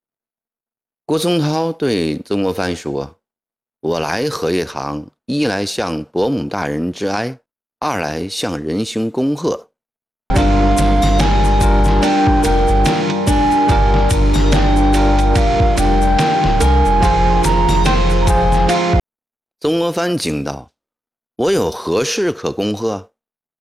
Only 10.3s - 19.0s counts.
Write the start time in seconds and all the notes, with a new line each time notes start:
10.34 G1 G3 D4 F4 A#4 F5, kick, ride, shaker
10.38 A#4
10.77 G1, snare, ride, shaker
11.02 G1, snare, triangle, shaker
11.19 G3 G#5, snare, ride, shaker
11.44 shaker
11.59 G3 D4 F4, kick, ride, shaker
11.64 A#4
11.84 snare, shaker
12.02 D4 G5, ride, shaker
12.27 kick
12.43 F1 A#4 G5, ride, shaker
12.68 G1, shaker
12.85 snare, ride, shaker
13.10 ride
13.27 D4 G#5, kick, ride, shaker
13.51 shaker
13.67 G1 G3 D4 F4 D5, kick, ride, shaker
13.72 A#4
13.94 snare
14.10 G1, kick, ride, shaker
14.34 G1, snare, triangle, shaker
14.52 D4 G5, snare, ride, shaker
14.76 shaker
14.92 G3 D4 F4, ride, shaker
14.97 A#4
15.19 ride, shaker
15.35 G4 F5, kick, ride, shaker
15.60 kick
15.77 F1 D4 G5, ride, shaker
16.01 shaker
16.19 snare, ride, shaker
16.44 D1, snare
16.60 C2 A#4 G#5, ride, shaker
16.85 F1, shaker
17.01 F1 F3 G#3 C4 F4 G#4 C5, kick, ride, shaker
17.05 C5
17.44 F1 A#5, snare, ride, shaker
17.68 F1, snare, triangle, shaker
17.85 C5 G5, snare, ride, shaker
18.10 shaker
18.22 F3 A#5
18.27 F4 G#4 C5 G#5, kick, ride, shaker
18.52 snare, shaker
18.68 F4 F5, ride, shaker
18.93 kick